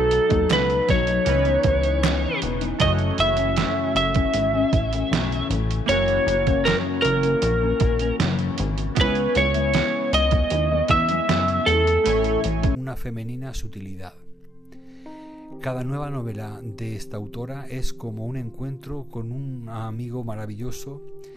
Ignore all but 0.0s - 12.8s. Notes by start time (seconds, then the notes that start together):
Already playing: B1 B2 F#3 A3 B3 D#4 A4
0.11 closed hi-hat
0.29 D#2 F#3 A3 D#4, kick, closed hi-hat
0.48 C#2 B2 F#3 A3 D#4, snare, clap, closed hi-hat
0.53 B4
0.70 closed hi-hat
0.87 B1 B2 F#3 A3 D#4 C#5, kick, snare, closed hi-hat
1.07 F#3 A3 D#4, closed hi-hat
1.25 C#2 C#3 E3 B3 C#4 D#4, closed hi-hat
1.29 D#4 B4
1.45 E3 B3 D#4, closed hi-hat
1.63 C#2 C#3 E3 B3 D#4, kick, closed hi-hat
1.83 closed hi-hat
2.03 C#3 E3 B3 D#4, snare, clap, closed hi-hat
2.42 E1 C#3 E3 B3 D#4, closed hi-hat
2.61 E3 B3 D#4, closed hi-hat
2.79 F#1 F#2 C#3 E3 A3 C#4 E4 F#4 D#5, kick, closed hi-hat
2.83 C#5
2.99 closed hi-hat
3.18 F#1 C#3 E3 A3 C#4 E5, closed hi-hat
3.37 E3 A3 C#4, closed hi-hat
3.56 F#2 C#3 E3 A3 C#4, snare, closed hi-hat
3.95 F#1 E5, closed hi-hat
4.14 E3 A3 C#4, kick, closed hi-hat
4.34 G#1 C#3 E3 A3 C#4, closed hi-hat
4.54 E3 A3 C#4
4.73 A1 C#3 E3 A3 C#4, kick, closed hi-hat
4.93 E3 A3 C#4, closed hi-hat
5.11 B1 F#2 C#3 E3 A3 C#4, snare, closed hi-hat
5.32 closed hi-hat
5.50 A1 C#3 E3 A3 C#4, closed hi-hat
5.71 closed hi-hat
5.86 F#1 F#2 C#3 A#3 E4 F#4 C#5, closed hi-hat
5.90 E3 A#3 C#4 C#5
6.08 closed hi-hat
6.27 F#1 C#3 E3 A#3 C#4, closed hi-hat
6.46 E3 A#3 C#4, kick, closed hi-hat
6.65 F#2 C#3 E3 A#3 C#4 A#4, snare, closed hi-hat
7.02 F#1 A#4, closed hi-hat
7.23 E3 A#3 C#4, closed hi-hat
7.42 A#1 C#3 E3 A#3, closed hi-hat
7.46 C#4
7.62 E3 A#3 C#4
7.80 A#1 C#3 E3, kick, closed hi-hat
7.84 A#3 C#4
7.99 A#3 C#4, closed hi-hat
8.04 E3
8.19 F#1 F#2 C#3 E3 A#3 C#4, snare, closed hi-hat
8.39 closed hi-hat
8.58 G#1 C#3 E3 A#3 C#4, closed hi-hat
8.78 closed hi-hat
8.95 C#2 C#3 G#3 B3 E4, kick, closed hi-hat
8.99 B4 C#5 G#5
9.15 closed hi-hat
9.35 C#2 C#3 G#3 B3 E4 C#5, closed hi-hat
9.54 G#3 B3 E4, closed hi-hat
9.72 C#3 G#3 B3 E4, snare, closed hi-hat
10.13 C#2 D#5, closed hi-hat
10.31 G#3 B3 E4, kick, closed hi-hat
10.50 D#2 C#3 G#3 B3 E4, closed hi-hat
10.69 G#3 B3 E4
10.88 E2 C#3 G#3 B3 E4 E5, kick, closed hi-hat
11.09 G#3 B3 E4, closed hi-hat
11.28 F#2 C#3 G#3 B3 E4, snare, closed hi-hat
11.48 closed hi-hat
11.66 E2 C#3 G#3 B3 E4 A4, closed hi-hat
11.85 G#3 B3 E4, closed hi-hat
12.04 A1 A2 E3 A3 C#4 E4 G#5, closed hi-hat
12.09 C#5
12.24 closed hi-hat
12.44 A1 E3 G#3 C#4 E4, closed hi-hat
12.62 G#3 C#4 E4, kick, closed hi-hat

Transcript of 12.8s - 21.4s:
una femenina sutilidad. Cada nueva novela de esta autora es como un encuentro con un amigo maravilloso